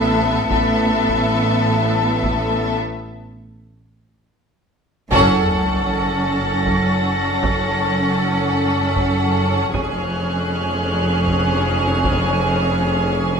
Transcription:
0, 0, Header, 1, 9, 480
1, 0, Start_track
1, 0, Tempo, 769231
1, 311, Time_signature, 3, 2, 24, 8
1, 8361, End_track
2, 0, Start_track
2, 0, Title_t, "Violin section"
2, 0, Program_c, 0, 48
2, 3191, Note_on_c, 0, 93, 37
2, 3671, Note_on_c, 0, 94, 39
2, 5275, Note_off_c, 0, 94, 0
2, 5275, Note_on_c, 0, 95, 39
2, 5806, Note_off_c, 0, 93, 0
2, 5806, Note_off_c, 0, 95, 0
2, 6065, Note_on_c, 0, 89, 35
2, 6067, Note_on_c, 0, 90, 34
2, 8204, Note_off_c, 0, 90, 0
2, 8361, Note_off_c, 0, 89, 0
2, 8361, End_track
3, 0, Start_track
3, 0, Title_t, "Violin section"
3, 0, Program_c, 1, 48
3, 0, Note_on_c, 1, 76, 59
3, 287, Note_off_c, 1, 76, 0
3, 314, Note_on_c, 1, 76, 46
3, 1728, Note_off_c, 1, 76, 0
3, 3193, Note_on_c, 1, 78, 58
3, 6047, Note_off_c, 1, 78, 0
3, 6073, Note_on_c, 1, 80, 46
3, 8361, Note_off_c, 1, 80, 0
3, 8361, End_track
4, 0, Start_track
4, 0, Title_t, "Violin section"
4, 0, Program_c, 2, 48
4, 0, Note_on_c, 2, 69, 58
4, 286, Note_off_c, 2, 69, 0
4, 315, Note_on_c, 2, 69, 49
4, 1728, Note_off_c, 2, 69, 0
4, 3192, Note_on_c, 2, 69, 62
4, 6047, Note_off_c, 2, 69, 0
4, 6073, Note_on_c, 2, 68, 43
4, 8361, Note_off_c, 2, 68, 0
4, 8361, End_track
5, 0, Start_track
5, 0, Title_t, "Viola section"
5, 0, Program_c, 3, 48
5, 0, Note_on_c, 3, 59, 58
5, 289, Note_off_c, 3, 59, 0
5, 308, Note_on_c, 3, 59, 50
5, 1725, Note_off_c, 3, 59, 0
5, 3190, Note_on_c, 3, 61, 65
5, 6046, Note_off_c, 3, 61, 0
5, 6074, Note_on_c, 3, 61, 45
5, 8361, Note_off_c, 3, 61, 0
5, 8361, End_track
6, 0, Start_track
6, 0, Title_t, "Cello section"
6, 0, Program_c, 4, 48
6, 0, Note_on_c, 4, 45, 57
6, 287, Note_off_c, 4, 45, 0
6, 312, Note_on_c, 4, 45, 48
6, 1727, Note_off_c, 4, 45, 0
6, 3191, Note_on_c, 4, 42, 60
6, 6046, Note_off_c, 4, 42, 0
6, 6072, Note_on_c, 4, 41, 48
6, 8361, Note_off_c, 4, 41, 0
6, 8361, End_track
7, 0, Start_track
7, 0, Title_t, "Double bass section"
7, 0, Program_c, 5, 48
7, 0, Note_on_c, 5, 33, 53
7, 290, Note_off_c, 5, 33, 0
7, 312, Note_on_c, 5, 33, 49
7, 1727, Note_off_c, 5, 33, 0
7, 3190, Note_on_c, 5, 30, 58
7, 6046, Note_off_c, 5, 30, 0
7, 6072, Note_on_c, 5, 29, 47
7, 8361, Note_off_c, 5, 29, 0
7, 8361, End_track
8, 0, Start_track
8, 0, Title_t, "Sub drop"
8, 0, Program_c, 6, 103
8, 3191, Note_on_c, 6, 60, 55
8, 4631, Note_off_c, 6, 60, 0
8, 8361, End_track
9, 0, Start_track
9, 0, Title_t, "Taiko and cinematic ensemble drums"
9, 316, Note_on_c, 9, 41, 76
9, 378, Note_off_c, 9, 41, 0
9, 675, Note_on_c, 9, 41, 62
9, 738, Note_off_c, 9, 41, 0
9, 1394, Note_on_c, 9, 41, 69
9, 1457, Note_off_c, 9, 41, 0
9, 3193, Note_on_c, 9, 41, 77
9, 3255, Note_off_c, 9, 41, 0
9, 4156, Note_on_c, 9, 41, 64
9, 4219, Note_off_c, 9, 41, 0
9, 4635, Note_on_c, 9, 41, 82
9, 4698, Note_off_c, 9, 41, 0
9, 5593, Note_on_c, 9, 41, 61
9, 5655, Note_off_c, 9, 41, 0
9, 6078, Note_on_c, 9, 41, 78
9, 6140, Note_off_c, 9, 41, 0
9, 7036, Note_on_c, 9, 41, 63
9, 7098, Note_off_c, 9, 41, 0
9, 7513, Note_on_c, 9, 41, 74
9, 7575, Note_off_c, 9, 41, 0
9, 8361, End_track
0, 0, End_of_file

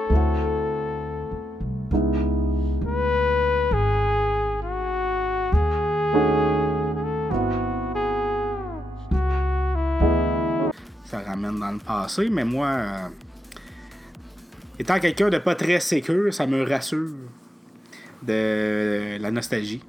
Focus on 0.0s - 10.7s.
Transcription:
0, 0, Header, 1, 4, 480
1, 0, Start_track
1, 0, Key_signature, 4, "minor"
1, 0, Tempo, 899550
1, 1012, Time_signature, 4, 2, 24, 8
1, 5718, End_track
2, 0, Start_track
2, 0, Title_t, "Trumpet"
2, 0, Program_c, 0, 56
2, 0, Note_on_c, 0, 69, 62
2, 874, Note_off_c, 0, 69, 0
2, 1528, Note_on_c, 0, 71, 85
2, 1991, Note_on_c, 0, 68, 83
2, 1999, Note_off_c, 0, 71, 0
2, 2461, Note_off_c, 0, 68, 0
2, 2467, Note_on_c, 0, 66, 69
2, 2954, Note_on_c, 0, 68, 78
2, 2962, Note_off_c, 0, 66, 0
2, 3697, Note_off_c, 0, 68, 0
2, 3709, Note_on_c, 0, 68, 49
2, 3753, Note_on_c, 0, 69, 60
2, 3761, Note_off_c, 0, 68, 0
2, 3902, Note_on_c, 0, 66, 67
2, 3910, Note_off_c, 0, 69, 0
2, 4222, Note_off_c, 0, 66, 0
2, 4241, Note_on_c, 0, 68, 65
2, 4688, Note_off_c, 0, 68, 0
2, 4869, Note_on_c, 0, 66, 66
2, 5203, Note_on_c, 0, 64, 67
2, 5211, Note_off_c, 0, 66, 0
2, 5696, Note_on_c, 0, 63, 70
2, 5704, Note_off_c, 0, 64, 0
2, 5718, Note_off_c, 0, 63, 0
2, 5718, End_track
3, 0, Start_track
3, 0, Title_t, "Upright piano"
3, 0, Program_c, 1, 0
3, 0, Control_c, 1, 64, 127
3, 0, Note_on_c, 1, 57, 45
3, 0, Note_on_c, 1, 61, 45
3, 0, Note_on_c, 1, 63, 40
3, 0, Note_on_c, 1, 66, 49
3, 51, Note_off_c, 1, 57, 0
3, 51, Note_on_c, 1, 57, 40
3, 58, Note_off_c, 1, 63, 0
3, 60, Note_on_c, 1, 60, 36
3, 61, Control_c, 1, 64, 0
3, 62, Note_off_c, 1, 66, 0
3, 63, Note_off_c, 1, 61, 0
3, 67, Note_on_c, 1, 64, 39
3, 79, Note_on_c, 1, 66, 44
3, 170, Control_c, 1, 64, 127
3, 1010, Note_off_c, 1, 57, 0
3, 1015, Note_off_c, 1, 60, 0
3, 1019, Note_off_c, 1, 64, 0
3, 1019, Control_c, 1, 64, 0
3, 1025, Note_off_c, 1, 66, 0
3, 1026, Note_on_c, 1, 59, 38
3, 1028, Note_on_c, 1, 56, 40
3, 1032, Note_on_c, 1, 63, 37
3, 1036, Note_on_c, 1, 64, 43
3, 1125, Control_c, 1, 64, 127
3, 2937, Note_off_c, 1, 59, 0
3, 2938, Note_off_c, 1, 56, 0
3, 2938, Control_c, 1, 64, 0
3, 2940, Note_off_c, 1, 63, 0
3, 2942, Note_off_c, 1, 64, 0
3, 3034, Control_c, 1, 64, 127
3, 3270, Note_on_c, 1, 57, 45
3, 3275, Note_on_c, 1, 61, 42
3, 3277, Note_on_c, 1, 66, 50
3, 3279, Note_on_c, 1, 63, 42
3, 3895, Note_on_c, 1, 59, 44
3, 3897, Note_off_c, 1, 57, 0
3, 3897, Control_c, 1, 64, 0
3, 3899, Note_off_c, 1, 61, 0
3, 3900, Note_off_c, 1, 66, 0
3, 3901, Note_off_c, 1, 63, 0
3, 3908, Note_on_c, 1, 60, 39
3, 3915, Note_on_c, 1, 64, 42
3, 3923, Note_on_c, 1, 66, 49
3, 3991, Control_c, 1, 64, 127
3, 4853, Note_off_c, 1, 59, 0
3, 4858, Control_c, 1, 64, 0
3, 4859, Note_off_c, 1, 60, 0
3, 4863, Note_off_c, 1, 64, 0
3, 4867, Note_off_c, 1, 66, 0
3, 4947, Control_c, 1, 64, 127
3, 5340, Note_on_c, 1, 59, 42
3, 5342, Note_on_c, 1, 75, 35
3, 5345, Note_on_c, 1, 52, 39
3, 5348, Note_on_c, 1, 68, 45
3, 5653, Note_on_c, 1, 61, 36
3, 5660, Note_on_c, 1, 66, 33
3, 5661, Note_off_c, 1, 68, 0
3, 5669, Note_on_c, 1, 68, 39
3, 5718, Note_off_c, 1, 52, 0
3, 5718, Note_off_c, 1, 59, 0
3, 5718, Note_off_c, 1, 61, 0
3, 5718, Note_off_c, 1, 66, 0
3, 5718, Note_off_c, 1, 68, 0
3, 5718, Note_off_c, 1, 75, 0
3, 5718, End_track
4, 0, Start_track
4, 0, Title_t, "Upright bass"
4, 0, Program_c, 2, 32
4, 53, Note_on_c, 2, 38, 63
4, 671, Note_off_c, 2, 38, 0
4, 701, Note_on_c, 2, 40, 44
4, 846, Note_off_c, 2, 40, 0
4, 856, Note_on_c, 2, 36, 50
4, 1003, Note_off_c, 2, 36, 0
4, 1019, Note_on_c, 2, 37, 72
4, 1473, Note_off_c, 2, 37, 0
4, 1502, Note_on_c, 2, 38, 61
4, 1955, Note_off_c, 2, 38, 0
4, 1980, Note_on_c, 2, 32, 68
4, 2913, Note_off_c, 2, 32, 0
4, 2947, Note_on_c, 2, 39, 71
4, 3877, Note_off_c, 2, 39, 0
4, 3900, Note_on_c, 2, 32, 68
4, 4834, Note_off_c, 2, 32, 0
4, 4862, Note_on_c, 2, 37, 72
4, 5315, Note_off_c, 2, 37, 0
4, 5336, Note_on_c, 2, 38, 63
4, 5718, Note_off_c, 2, 38, 0
4, 5718, End_track
0, 0, End_of_file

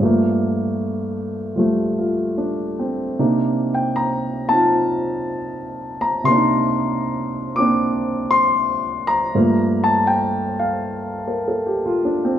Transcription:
0, 0, Header, 1, 2, 480
1, 0, Start_track
1, 0, Key_signature, -2, "minor"
1, 0, Tempo, 790514
1, 23, Time_signature, 4, 2, 24, 8
1, 2423, Tempo, 767263
1, 7677, End_track
2, 0, Start_track
2, 0, Title_t, "Grand piano"
2, 0, Program_c, 0, 0
2, 0, Control_c, 0, 64, 127
2, 0, Note_on_c, 0, 43, 44
2, 10, Note_on_c, 0, 53, 41
2, 18, Note_on_c, 0, 57, 45
2, 31, Control_c, 0, 64, 0
2, 32, Note_on_c, 0, 58, 50
2, 121, Control_c, 0, 64, 127
2, 935, Note_off_c, 0, 53, 0
2, 944, Note_on_c, 0, 53, 36
2, 953, Note_on_c, 0, 55, 29
2, 956, Note_off_c, 0, 57, 0
2, 965, Note_on_c, 0, 57, 42
2, 1205, Note_on_c, 0, 65, 36
2, 1443, Note_on_c, 0, 62, 38
2, 1550, Note_off_c, 0, 65, 0
2, 1696, Note_on_c, 0, 60, 38
2, 1838, Note_off_c, 0, 62, 0
2, 1930, Note_off_c, 0, 58, 0
2, 1931, Note_off_c, 0, 43, 0
2, 1931, Note_off_c, 0, 53, 0
2, 1936, Note_off_c, 0, 55, 0
2, 1937, Note_on_c, 0, 48, 45
2, 1939, Note_on_c, 0, 58, 41
2, 1939, Note_on_c, 0, 62, 38
2, 1942, Note_off_c, 0, 57, 0
2, 1942, Note_on_c, 0, 63, 47
2, 1951, Control_c, 0, 64, 0
2, 2038, Note_off_c, 0, 60, 0
2, 2044, Control_c, 0, 64, 127
2, 2273, Note_on_c, 0, 79, 65
2, 2403, Note_on_c, 0, 82, 77
2, 2425, Note_off_c, 0, 79, 0
2, 2480, Note_off_c, 0, 82, 0
2, 2734, Note_on_c, 0, 81, 81
2, 2737, Note_off_c, 0, 63, 0
2, 2740, Note_on_c, 0, 60, 39
2, 2747, Note_on_c, 0, 63, 37
2, 2757, Note_on_c, 0, 65, 46
2, 3687, Note_on_c, 0, 82, 75
2, 3738, Note_off_c, 0, 81, 0
2, 3820, Note_off_c, 0, 48, 0
2, 3830, Note_on_c, 0, 48, 47
2, 3839, Note_on_c, 0, 84, 93
2, 3840, Note_off_c, 0, 58, 0
2, 3840, Note_off_c, 0, 82, 0
2, 3850, Note_on_c, 0, 58, 43
2, 3860, Note_off_c, 0, 60, 0
2, 3864, Note_off_c, 0, 63, 0
2, 3865, Note_off_c, 0, 62, 0
2, 3869, Note_off_c, 0, 65, 0
2, 3877, Note_on_c, 0, 62, 40
2, 3896, Note_on_c, 0, 63, 53
2, 4653, Note_off_c, 0, 58, 0
2, 4655, Note_on_c, 0, 86, 79
2, 4662, Note_on_c, 0, 58, 43
2, 4671, Note_off_c, 0, 62, 0
2, 4673, Note_on_c, 0, 60, 41
2, 4680, Note_on_c, 0, 62, 49
2, 4684, Note_off_c, 0, 84, 0
2, 5118, Note_off_c, 0, 86, 0
2, 5123, Note_on_c, 0, 84, 93
2, 5603, Note_on_c, 0, 82, 94
2, 5629, Note_off_c, 0, 84, 0
2, 5757, Note_off_c, 0, 48, 0
2, 5770, Note_off_c, 0, 58, 0
2, 5774, Note_on_c, 0, 43, 45
2, 5775, Note_off_c, 0, 60, 0
2, 5776, Note_on_c, 0, 53, 42
2, 5779, Note_off_c, 0, 62, 0
2, 5779, Note_on_c, 0, 57, 38
2, 5783, Note_on_c, 0, 58, 50
2, 5786, Control_c, 0, 64, 0
2, 5791, Note_off_c, 0, 63, 0
2, 5880, Control_c, 0, 64, 127
2, 6066, Note_off_c, 0, 82, 0
2, 6080, Note_on_c, 0, 81, 82
2, 6227, Note_on_c, 0, 79, 80
2, 6245, Note_off_c, 0, 81, 0
2, 6547, Note_off_c, 0, 79, 0
2, 6554, Note_on_c, 0, 77, 63
2, 6980, Note_on_c, 0, 70, 42
2, 7107, Note_on_c, 0, 69, 40
2, 7126, Note_off_c, 0, 70, 0
2, 7223, Note_on_c, 0, 67, 44
2, 7271, Note_off_c, 0, 69, 0
2, 7345, Note_on_c, 0, 65, 53
2, 7455, Note_off_c, 0, 67, 0
2, 7465, Note_on_c, 0, 62, 47
2, 7514, Note_off_c, 0, 77, 0
2, 7555, Note_off_c, 0, 65, 0
2, 7589, Note_on_c, 0, 60, 50
2, 7611, Note_off_c, 0, 62, 0
2, 7677, Note_off_c, 0, 43, 0
2, 7677, Note_off_c, 0, 53, 0
2, 7677, Note_off_c, 0, 57, 0
2, 7677, Note_off_c, 0, 58, 0
2, 7677, Note_off_c, 0, 60, 0
2, 7677, End_track
0, 0, End_of_file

